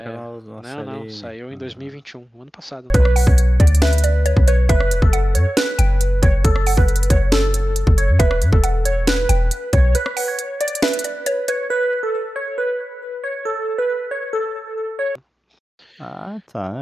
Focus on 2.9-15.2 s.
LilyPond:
<<
  \new Staff \with { instrumentName = "Synth pluck" } { \time 4/4 \key fis \phrygian \tempo 4 = 137 r8 fis''8 r4 e''8 d''8 cis''8 b'8 | e''4 fis''4. g''8 r4 | r8 fis''8 r2. | e''4 fis''4. g''8 r4 |
r8 fis''8 r4 e''8 d''8 cis''8 b'8 | r1 | r1 | }
  \new Staff \with { instrumentName = "Synth keys" } { \time 4/4 \key fis \phrygian b'8. cis''8. d''8 b'4. cis''8 | b'8. a'8. cis''8 b'4. cis''8 | a'8. b'8. cis''8 a'4. cis''8 | b'8. a'8. cis''8 b'4. cis''8 |
b'8. cis''8. d''8 b'4. cis''8 | b'8. a'8. cis''8 b'4. cis''8 | a'8. b'8. cis''8 a'4. cis''8 | }
  \new Staff \with { instrumentName = "808-style bass" } { \clef bass \time 4/4 \key fis \phrygian b,,8. b,,8. d,4.~ d,16 b,,8. | fis,,8 e,,16 fis,,8. fis,16 r8. fis,,4 fis,,8 | fis,,8. fis,,8. fis,,4.~ fis,,16 fis,,8 fis,16 | e,,8 g,16 e,,4.~ e,,16 e,,8 r8 b,,8 |
r1 | r1 | r1 | }
  \new DrumStaff \with { instrumentName = "Drums" } \drummode { \time 4/4 <hh bd>16 ss16 hho16 bd16 \tuplet 3/2 { hh16 r16 r16 <hh bd>16 hh16 hh16 } <hh sn>32 hh32 hh32 hh32 hh8 hh16 bd16 hh8 | <hh bd>16 ss16 hh16 bd16 hh8 hh8 <hh sn>8 hh8 hh8 <hh bd>8 | <hh bd>16 ss16 hho16 bd16 \tuplet 3/2 { hh16 hh16 hh16 <hh bd>16 r16 r16 } <hh sn>8 hh8 hh16 bd16 hh8 | <hh bd>16 ss16 hh16 bd16 hh8 hh8 <hh sn>8 hh8 hh8 <hh bd>8 |
hh16 ss16 hho8 \tuplet 3/2 { hh16 r16 r16 hh16 hh16 hh16 } <hh sn>32 hh32 hh32 hh32 hh8 hh8 hh8 | r4 r4 r4 r4 | r4 r4 r4 r4 | }
>>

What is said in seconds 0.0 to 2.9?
que era uma, não, série. Não, não, saiu em 2021, o ano passado.